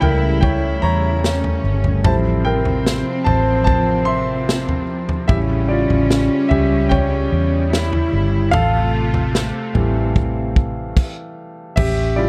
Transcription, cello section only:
0.00 1.20 E4 loud
1.24 2.05 C#4 loud
2.05 5.29 C4 loud
5.29 7.68 C#4 loud
7.73 8.53 E4 medium
8.53 9.34 F4 medium
9.35 10.97 C4 medium
11.78 12.28 C#4 loud

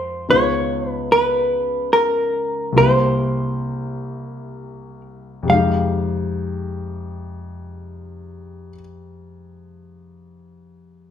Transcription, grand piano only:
0.00 0.25 F2 soft
0.00 0.26 F3 soft
0.00 0.28 G#3 soft
0.00 0.28 D#4 soft
0.00 0.30 G5 soft
0.29 2.75 C#2 soft
0.29 2.75 C#3 soft
0.29 2.75 B3 soft
0.29 2.75 D#4 soft
0.29 2.75 F4 soft
2.72 5.47 C2 soft
2.72 5.44 C3 soft
2.72 5.49 A#3 soft
2.72 5.49 E4 soft
2.78 5.50 G4 medium
5.43 8.69 F2 medium
5.43 8.72 C3 soft
5.49 8.75 G#3 soft
5.49 8.78 D#4 soft
5.55 8.81 G4 medium

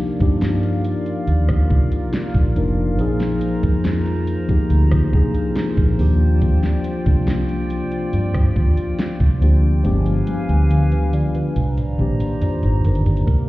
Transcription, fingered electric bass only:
0.21 0.93 G2 medium
1.28 1.64 D#2 loud
1.70 1.88 C2 medium
2.35 2.53 A#1 medium
2.56 2.99 F1 medium
2.99 3.35 A#1 loud
3.63 4.36 F2 medium
4.70 5.07 D2 loud
5.13 5.31 C2 medium
5.77 5.95 A#1 medium
5.99 6.71 D#2 medium
7.06 7.79 C2 medium
8.13 8.49 G2 medium
8.56 8.74 D#2 medium
9.20 9.42 C2 medium
9.42 9.86 D2 loud
9.85 10.21 G1 loud
10.49 11.21 D2 medium
11.56 11.92 C2 loud
11.99 12.17 A#1 medium
12.63 12.81 G#1 medium
12.85 13.21 G1 medium
13.28 13.49 C2 loud

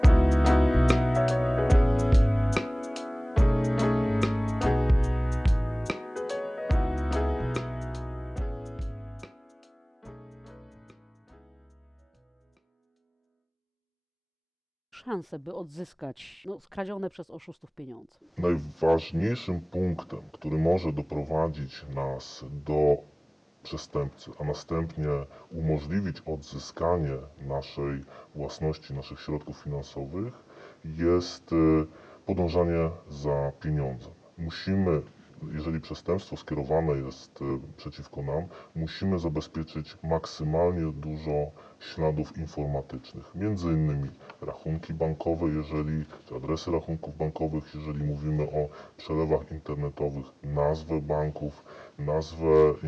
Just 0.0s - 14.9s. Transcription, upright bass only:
0.05 0.64 C#2 loud
0.74 1.68 B1 medium
1.72 2.07 A1 medium
2.13 2.49 G#1 medium
3.38 4.07 B1 loud
4.07 4.55 G#1 medium
4.63 5.35 B1 medium
5.46 5.82 A1 medium
6.71 7.30 C#2 medium
7.40 8.34 B1 medium
8.38 8.74 A1 medium
8.79 9.15 G#1 medium
10.05 10.64 B1 loud
10.73 11.22 A1 medium
11.30 12.01 C#2 loud
12.13 12.49 B1 medium

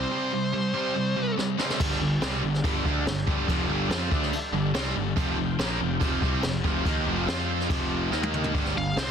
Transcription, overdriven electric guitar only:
0.00 0.10 C4 medium
0.11 0.31 C3 medium
0.11 0.31 G3 medium
0.11 0.31 C4 loud
0.32 0.51 C3 medium
0.32 0.51 G3 medium
0.53 0.72 C3 medium
0.53 0.72 G3 medium
0.73 0.94 C3 medium
0.73 0.94 G3 medium
0.73 0.94 C4 medium
0.95 1.14 C3 medium
0.95 1.15 G3 medium
1.16 1.35 C3 medium
1.16 1.35 G3 medium
1.38 1.56 C3 medium
1.38 1.57 G3 medium
1.58 1.78 C3 medium
1.58 1.78 G3 medium
1.58 1.79 C4 medium
1.79 1.99 G2 loud
1.79 2.00 D3 medium
1.79 2.00 G3 loud
2.00 2.17 G2 medium
2.00 2.18 D3 medium
2.22 2.42 C3 medium
2.22 2.42 G3 medium
2.22 2.43 C4 medium
2.43 2.60 G2 medium
2.43 2.60 D3 medium
2.64 2.84 G2 medium
2.64 2.83 D3 medium
2.64 2.84 G3 loud
2.84 3.05 D3 medium
2.84 3.05 A3 medium
2.84 3.06 D4 loud
3.06 3.23 G2 medium
3.06 3.23 D3 medium
3.27 3.46 G2 medium
3.27 3.47 D3 medium
3.27 3.48 G3 loud
3.47 3.67 F2 loud
3.47 3.68 C3 loud
3.47 3.68 F3 loud
3.68 3.89 G2 medium
3.68 3.89 D3 medium
3.68 3.89 G3 medium
3.89 4.10 F3 medium
3.89 4.10 C4 medium
3.89 4.11 F4 medium
4.10 4.31 D3 medium
4.10 4.31 A3 medium
4.10 4.32 D4 loud
4.53 4.70 G2 medium
4.53 4.70 D3 medium
4.74 4.94 C3 medium
4.74 4.95 G3 loud
4.74 4.95 C4 loud
4.95 5.12 G2 medium
4.95 5.12 D3 medium
5.16 5.37 F2 loud
5.16 5.37 C3 loud
5.16 5.37 F3 loud
5.38 5.55 F2 medium
5.38 5.55 C3 medium
5.59 5.79 A#2 medium
5.59 5.79 F3 loud
5.59 5.80 A#3 loud
5.79 5.96 F2 medium
5.79 5.96 C3 medium
6.00 6.21 F2 medium
6.00 6.21 C3 loud
6.00 6.22 F3 medium
6.22 6.42 C3 loud
6.22 6.43 G3 medium
6.22 6.43 C4 loud
6.43 6.60 F2 medium
6.43 6.60 C3 medium
6.64 6.85 F2 medium
6.64 6.85 C3 medium
6.64 6.85 F3 loud
6.85 7.06 D#3 medium
6.85 7.06 A#3 loud
6.85 7.06 D#4 loud
7.06 7.27 F2 medium
7.06 7.26 C3 loud
7.06 7.25 F3 loud
7.27 7.69 F3 medium
7.27 7.69 C4 loud
7.27 7.70 F4 medium
7.69 8.11 F2 medium
7.69 8.11 C3 loud
7.69 8.12 F3 medium
8.11 8.54 D#3 medium
8.11 8.54 A#3 medium
8.11 8.54 D#4 medium
8.53 8.74 G2 medium
8.53 8.74 D3 loud
8.53 8.75 G3 loud
8.75 8.92 G2 medium
8.75 8.92 D3 medium
8.97 9.11 C3 medium
8.97 9.11 G3 medium
8.97 9.11 C4 medium

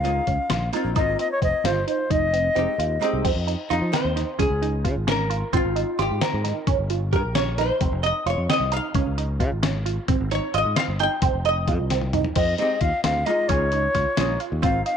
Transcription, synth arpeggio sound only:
0.04 0.19 C#4 medium
0.27 0.42 C#4 medium
0.50 0.65 F4 medium
0.73 0.88 D#4 medium
0.96 1.11 D#4 medium
1.19 1.34 C4 medium
1.42 1.56 C4 medium
1.65 1.79 F4 medium
1.87 2.02 D#4 medium
2.10 2.25 D#4 medium
2.33 2.48 C4 medium
2.56 2.70 C4 medium
2.79 2.93 F4 medium
3.02 3.16 D#4 medium
3.25 3.39 C4 medium
3.47 3.62 D#4 medium
3.70 3.85 F4 medium
3.93 4.08 C4 medium
4.16 4.30 D#4 medium
4.39 4.53 C#4 medium
4.62 4.76 D#4 medium
4.84 4.99 F4 medium
5.07 5.22 C#4 medium
5.30 5.44 F4 medium
5.53 5.67 C4 loud
5.76 5.90 D#4 medium
5.99 6.13 F4 medium
6.21 6.36 C4 medium
6.44 6.58 D#4 medium
6.67 6.81 C#4 loud
6.90 7.04 F4 medium
7.13 7.27 G4 medium
7.36 7.50 C#4 medium
7.59 7.73 D#4 medium
7.81 7.95 C4 medium
8.04 8.18 D#4 medium
8.26 8.41 F4 medium
8.49 8.63 C4 medium
8.72 8.86 D#4 medium
8.95 9.09 C#4 medium
9.18 9.32 D#4 medium
9.40 9.54 F4 medium
9.63 9.77 C#4 medium
9.86 10.00 F4 medium
10.08 10.23 C4 loud
10.32 10.46 D#4 medium
10.54 10.68 F4 medium
10.77 10.91 C4 medium
11.00 11.14 D#4 medium
11.23 11.37 C4 loud
11.45 11.59 D#4 medium
11.68 11.82 F4 medium
11.91 12.05 C4 medium
12.14 12.28 D#4 medium
12.36 12.50 C4 medium
12.59 12.73 D#4 medium
12.81 12.95 F4 medium
13.04 13.19 C4 medium
13.27 13.41 D#4 medium
13.49 13.64 C#4 loud
13.73 13.87 D#4 medium
13.95 14.09 F4 medium
14.17 14.32 C#4 medium
14.40 14.54 F4 medium
14.63 14.77 C4 medium
14.86 14.96 D#4 medium

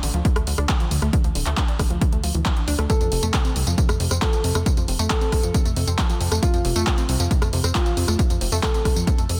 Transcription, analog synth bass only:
0.03 0.11 A1 loud
0.14 0.22 D2 medium
0.36 0.44 D2 medium
0.47 0.56 D2 loud
0.58 0.67 D2 medium
0.91 1.00 D2 medium
1.02 1.11 D2 medium
1.24 1.33 D2 medium
1.35 1.44 D1 loud
1.46 1.55 D2 medium
1.79 1.88 A1 loud
1.90 1.99 D2 medium
2.13 2.21 D2 medium
2.24 2.32 D2 medium
2.35 2.43 D2 medium
2.68 2.76 D2 medium
2.79 2.87 D2 medium
3.01 3.09 F2 medium
3.12 3.20 F1 loud
3.23 3.31 F2 medium
3.56 3.64 C2 loud
3.67 3.75 F2 medium
3.89 3.97 F2 medium
4.00 4.08 F2 medium
4.11 4.19 F2 medium
4.44 4.53 F2 medium
4.55 4.64 F2 medium
4.77 4.86 F2 medium
4.88 4.97 F1 loud
4.99 5.08 F2 medium
5.32 5.41 C2 loud
5.43 5.52 F2 medium
5.65 5.74 F2 medium
5.76 5.85 F2 loud
5.87 5.96 F2 medium
6.21 6.29 F2 medium
6.32 6.40 F2 medium
6.54 6.62 F2 medium
6.65 6.73 F1 loud
6.76 6.84 F2 medium
7.09 7.17 C2 loud
7.20 7.28 F2 medium
7.42 7.50 F2 medium
7.53 7.61 F2 medium
7.64 7.72 F2 medium
7.97 8.06 F2 medium
8.08 8.17 F2 medium
8.30 8.39 F2 medium
8.41 8.50 F1 medium
8.52 8.61 F2 medium
8.85 8.94 C2 medium
8.96 9.05 F2 medium
9.18 9.27 F2 medium
9.29 9.38 F2 medium

